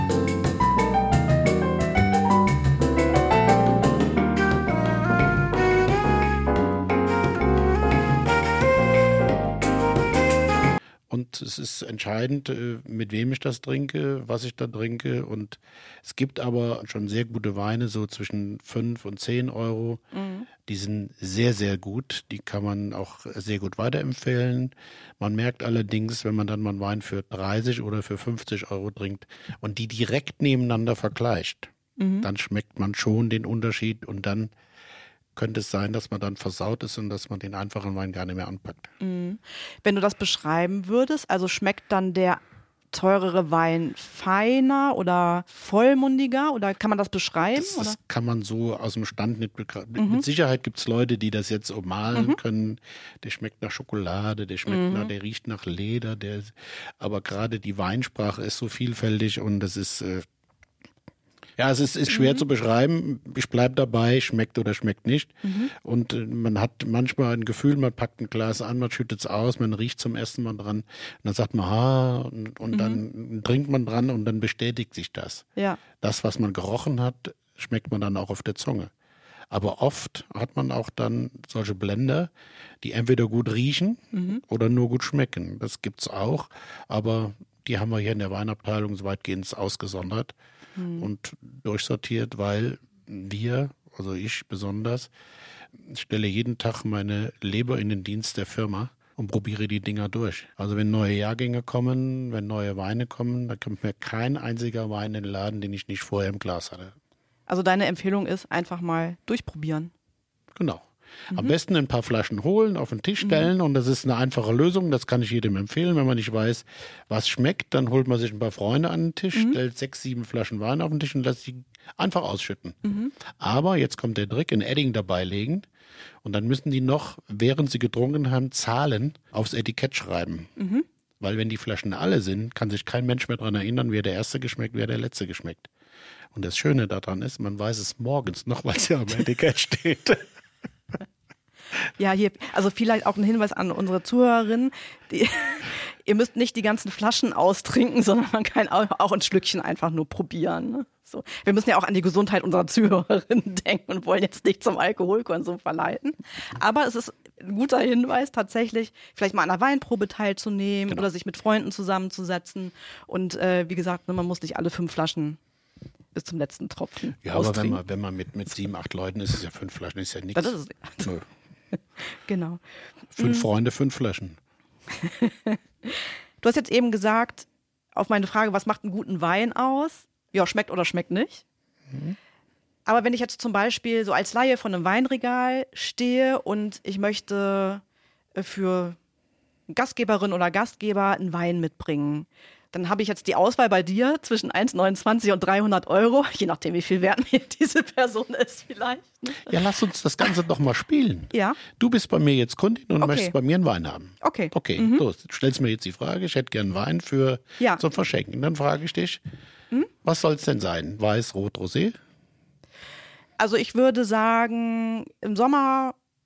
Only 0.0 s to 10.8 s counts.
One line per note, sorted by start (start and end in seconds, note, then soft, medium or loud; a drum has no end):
0.00 0.55 F#2 medium
0.00 0.25 A5 loud
0.10 0.75 E3 medium
0.10 0.75 A3 medium
0.10 0.75 C4 medium
0.10 cowbell loud
0.10 high conga soft
0.10 maracas medium
0.27 high conga soft
0.27 claves medium
0.27 maracas medium
0.44 cowbell medium
0.44 high conga loud
0.44 maracas medium
0.60 1.08 B1 loud
0.60 0.77 B5 loud
0.60 cowbell medium
0.60 high conga soft
0.60 maracas soft
0.76 1.26 G3 medium
0.76 1.26 A3 medium
0.76 1.26 D#4 medium
0.76 0.95 A5 medium
0.76 cowbell loud
0.76 high conga soft
0.76 claves medium
0.76 maracas medium
0.94 1.11 G5 loud
0.94 high conga soft
1.11 1.91 E2 medium
1.11 1.28 F5 medium
1.11 cowbell medium
1.11 high conga medium
1.11 maracas medium
1.28 1.45 D#5 medium
1.28 cowbell medium
1.28 high conga medium
1.28 maracas soft
1.44 1.94 G3 medium
1.44 1.94 D4 medium
1.44 1.94 F#4 medium
1.44 1.62 D5 medium
1.44 cowbell loud
1.44 high conga soft
1.44 claves medium
1.44 maracas medium
1.62 1.79 C5 medium
1.62 high conga soft
1.79 1.96 E5 medium
1.79 cowbell medium
1.79 high conga medium
1.79 maracas medium
1.95 2.44 G2 loud
1.95 2.12 F#5 loud
1.95 cowbell medium
1.95 high conga soft
1.95 low conga medium
1.95 claves medium
1.95 maracas soft
2.12 2.30 G5 medium
2.12 cowbell loud
2.12 high conga soft
2.12 maracas medium
2.25 2.28 A#5 medium
2.29 2.45 G3 medium
2.29 2.45 D4 soft
2.29 2.46 F#4 medium
2.29 2.40 B5 loud
2.29 high conga soft
2.29 maracas medium
2.46 3.26 D2 medium
2.46 cowbell medium
2.46 high conga medium
2.46 claves medium
2.46 maracas medium
2.64 cowbell medium
2.64 high conga medium
2.64 maracas soft
2.80 3.45 F#3 medium
2.80 3.45 B3 medium
2.80 3.45 C4 medium
2.80 2.96 E4 medium
2.80 cowbell loud
2.80 high conga soft
2.80 maracas medium
2.97 3.14 E4 medium
2.97 3.15 B4 medium
2.97 3.13 C5 medium
2.97 3.14 E5 medium
2.97 high conga soft
2.97 claves medium
2.97 maracas medium
3.10 3.12 F5 medium
3.10 3.29 F#5 medium
3.14 3.31 F#4 medium
3.14 3.31 C5 medium
3.14 3.31 D5 medium
3.14 cowbell medium
3.14 high conga loud
3.14 maracas medium
3.31 3.79 A#1 loud
3.31 3.48 A4 medium
3.31 3.48 E5 loud
3.31 3.48 F#5 loud
3.31 3.48 A5 loud
3.31 cowbell medium
3.31 high conga soft
3.31 maracas soft
3.47 3.96 G3 medium
3.47 3.96 G#3 medium
3.47 3.97 C4 medium
3.47 3.97 D4 medium
3.47 3.80 G4 medium
3.47 3.80 C5 medium
3.47 3.80 D5 medium
3.47 3.80 G5 medium
3.47 cowbell loud
3.47 high conga soft
3.47 claves medium
3.47 maracas medium
3.66 high bongo medium
3.66 high conga soft
3.82 4.62 D#2 loud
3.82 3.93 F4 medium
3.82 3.93 C5 medium
3.82 3.93 D5 medium
3.82 3.93 F5 medium
3.82 cowbell medium
3.82 low bongo loud
3.82 high conga medium
3.82 maracas medium
4.00 cowbell medium
4.00 low bongo loud
4.00 maracas soft
4.16 4.53 G3 medium
4.16 4.53 A#3 medium
4.16 4.53 D4 medium
4.16 4.53 F4 medium
4.16 high bongo medium
4.16 high conga soft
4.16 claves medium
4.35 4.72 G4 medium
4.35 high conga soft
4.51 high bongo medium
4.51 high conga medium
4.67 5.16 A#1 medium
4.67 4.97 G3 medium
4.67 4.98 A#3 medium
4.67 4.98 D4 medium
4.67 5.06 D#4 medium
4.67 4.98 F4 medium
4.67 high conga soft
4.67 claves medium
4.86 high bongo medium
4.86 high conga soft
5.03 5.55 F4 loud
5.03 high conga soft
5.09 5.40 G3 medium
5.09 5.40 A#3 medium
5.09 5.40 D4 medium
5.09 5.40 F4 medium
5.19 5.99 G#1 medium
5.19 high bongo medium
5.19 low bongo medium
5.19 high conga medium
5.19 claves medium
5.37 high conga medium
5.52 5.89 A#3 medium
5.52 5.89 B3 medium
5.52 5.89 D#4 medium
5.52 5.89 F#4 medium
5.52 5.86 F#4 medium
5.52 high bongo medium
5.52 high conga soft
5.71 high bongo soft
5.71 high conga soft
5.71 claves medium
5.88 6.52 G#4 loud
5.88 high bongo medium
5.88 high conga medium
6.04 6.52 C#2 medium
6.04 6.21 A#3 medium
6.04 6.21 B3 medium
6.04 6.21 D#4 medium
6.04 6.21 F#4 medium
6.04 high bongo soft
6.04 high conga soft
6.22 high bongo medium
6.22 high conga soft
6.22 claves medium
6.40 high conga soft
6.47 6.77 B3 medium
6.47 6.77 D4 medium
6.47 6.77 F4 medium
6.47 6.77 G#4 medium
6.56 7.35 F#2 medium
6.56 high bongo medium
6.56 low bongo medium
6.56 high conga soft
6.73 high bongo soft
6.73 high conga soft
6.89 7.25 A#3 medium
6.89 7.25 C4 medium
6.89 7.25 F4 medium
6.89 7.25 G#4 medium
6.89 high bongo medium
6.89 high conga soft
6.89 claves medium
7.07 7.37 A#4 medium
7.07 high conga soft
7.23 high bongo medium
7.23 high conga medium
7.35 7.43 F4 medium
7.40 7.88 C#2 medium
7.40 7.70 A#3 medium
7.40 7.70 C4 medium
7.40 7.70 F4 medium
7.40 7.77 F#4 medium
7.40 7.70 G#4 medium
7.40 high conga soft
7.40 claves medium
7.58 high bongo medium
7.58 high conga soft
7.75 8.26 G#4 medium
7.75 high conga soft
7.82 8.13 A#3 medium
7.82 8.12 C4 medium
7.82 8.13 F4 medium
7.82 8.13 G#4 medium
7.91 8.71 D#2 medium
7.91 high bongo medium
7.91 low bongo medium
7.91 high conga medium
7.91 claves medium
8.09 high conga medium
8.25 8.61 A#3 medium
8.25 8.62 C#4 medium
8.25 8.62 F4 medium
8.25 8.62 G4 medium
8.25 8.42 A#4 loud
8.25 high bongo medium
8.25 high conga soft
8.43 8.63 A#4 medium
8.43 high bongo soft
8.43 high conga soft
8.43 claves medium
8.61 9.29 C5 loud
8.61 high bongo medium
8.61 high conga medium
8.77 9.24 A#1 medium
8.77 9.07 A#3 medium
8.77 9.07 C#4 medium
8.77 9.07 F4 medium
8.77 9.07 G4 medium
8.77 high bongo soft
8.94 high bongo medium
8.94 high conga soft
8.94 claves medium
9.11 9.27 C#5 medium
9.11 high conga soft
9.19 9.49 A#3 medium
9.19 9.49 C#4 medium
9.19 9.49 F4 medium
9.19 9.49 G4 medium
9.27 10.07 G#1 medium
9.27 9.43 D#5 medium
9.27 high bongo medium
9.27 low bongo medium
9.27 high conga soft
9.45 9.61 F5 medium
9.45 high bongo soft
9.45 high conga soft
9.62 9.98 A#3 medium
9.62 9.98 C4 medium
9.62 9.98 D#4 medium
9.62 9.98 G4 medium
9.62 high bongo medium
9.62 high conga soft
9.62 claves medium
9.62 maracas loud
9.79 9.94 A#4 medium
9.79 high conga soft
9.79 maracas soft
9.96 10.12 A#4 loud
9.96 high bongo medium
9.96 high conga medium
9.96 maracas soft
10.12 10.60 D#2 medium
10.12 10.42 A#3 medium
10.12 10.42 C4 medium
10.12 10.42 D#4 medium
10.12 10.43 G4 medium
10.12 10.45 C5 loud
10.12 high conga soft
10.12 claves medium
10.12 maracas medium
10.30 high bongo medium
10.30 high conga soft
10.30 maracas medium
10.47 10.78 G#4 loud
10.47 high conga soft
10.47 maracas soft
10.54 10.78 A#3 medium
10.54 10.78 C4 medium
10.54 10.78 D#4 medium
10.54 10.78 G4 medium
10.62 10.78 F2 medium
10.62 high bongo medium
10.62 low bongo medium
10.62 high conga medium
10.62 claves medium
10.62 maracas soft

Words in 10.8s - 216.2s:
Und es ist entscheidend, äh, mit wem ich das trinke, was ich da trinke. Und es gibt aber schon sehr gute Weine, so zwischen fünf und zehn Euro. Die sind sehr, sehr gut. Die kann man auch sehr gut weiterempfehlen. Man merkt allerdings, wenn man dann mal einen Wein für 30 oder für 50 Euro trinkt und die direkt nebeneinander vergleicht, dann schmeckt man schon den Unterschied und dann könnte es sein, dass man dann versaut ist und dass man den einfachen Wein gar nicht mehr anpackt. Wenn du das beschreiben würdest, also schmeckt dann der teurere Wein feiner oder vollmundiger oder kann man das beschreiben? Das, das kann man so aus dem Stand nicht begreifen. Mit, mit Sicherheit gibt es Leute, die das jetzt so malen können. Der schmeckt nach Schokolade, der schmeckt nach, der riecht nach Leder, der, aber gerade die Weinsprache ist so vielfältig und das ist, äh, ja, es ist, ist schwer zu beschreiben. Ich bleib dabei, schmeckt oder schmeckt nicht. Und äh, man hat manchmal ein Gefühl, man packt ein Glas an, man schüttet es aus, man riecht zum ersten Mal dran. Und dann sagt man, ha, und, und dann trinkt man dran und dann bestätigt sich das Ja. das, was man gerochen hat, schmeckt man dann auch auf der Zunge. Aber oft hat man auch dann solche Blender, die entweder gut riechen oder nur gut schmecken. Das gibt's auch, aber die haben wir hier in der Weinabteilung so weitgehend ausgesondert und durchsortiert, weil wir, also ich besonders, stelle jeden Tag meine Leber in den Dienst der Firma und probiere die Dinger durch. Also wenn neue Jahrgänge kommen, wenn neue Weine kommen, da kommt mir kein einziger Wein in den Laden, den ich nicht vorher im Glas hatte. Also deine Empfehlung ist einfach mal durchprobieren. Genau. Am besten ein paar Flaschen holen, auf den Tisch stellen und das ist eine einfache Lösung. Das kann ich jedem empfehlen. Wenn man nicht weiß, was schmeckt, dann holt man sich ein paar Freunde an den Tisch, stellt sechs, sieben Flaschen Wein auf den Tisch und lässt sie einfach ausschütten. Aber jetzt kommt der Trick, ein Edding dabei legen und dann müssen die noch, während sie getrunken haben, Zahlen aufs Etikett schreiben. Weil wenn die Flaschen alle sind, kann sich kein Mensch mehr dran erinnern, wer der erste geschmeckt, wer der letzte geschmeckt. Und das Schöne daran ist, man weiß es morgens noch, weil es ja am Etikett steht. Ja, hier, also vielleicht auch ein Hinweis an unsere Zuhörerinnen. Die, Ihr müsst nicht die ganzen Flaschen austrinken, sondern man kann auch ein Schlückchen einfach nur probieren. Ne? So. Wir müssen ja auch an die Gesundheit unserer Zuhörerinnen denken und wollen jetzt nicht zum Alkoholkonsum verleiten. Aber es ist ein guter Hinweis, tatsächlich vielleicht mal an einer Weinprobe teilzunehmen genau. oder sich mit Freunden zusammenzusetzen. Und äh, wie gesagt, ne, man muss nicht alle fünf Flaschen bis zum letzten Tropfen. Ja, aber wenn man, wenn man mit, mit sieben, acht Leuten ist, ist ja fünf Flaschen, ist ja nichts. Das ist es. Nö. genau. Fünf mhm. Freunde, fünf Flaschen. du hast jetzt eben gesagt, auf meine Frage, was macht einen guten Wein aus? Ja, schmeckt oder schmeckt nicht. Mhm. Aber wenn ich jetzt zum Beispiel so als Laie von einem Weinregal stehe und ich möchte äh, für Gastgeberin oder Gastgeber einen Wein mitbringen, dann habe ich jetzt die Auswahl bei dir zwischen 1,29 und 300 Euro, je nachdem, wie viel wert mir diese Person ist vielleicht. Ne? Ja, lass uns das Ganze doch mal spielen. Ja. Du bist bei mir jetzt Kundin und okay. möchtest bei mir einen Wein haben. Okay. Okay, mhm. du stellst mir jetzt die Frage, ich hätte gern Wein für ja. zum Verschenken. Dann frage ich dich, mhm. was soll es denn sein? Weiß, Rot, Rosé? Also ich würde sagen, im Sommer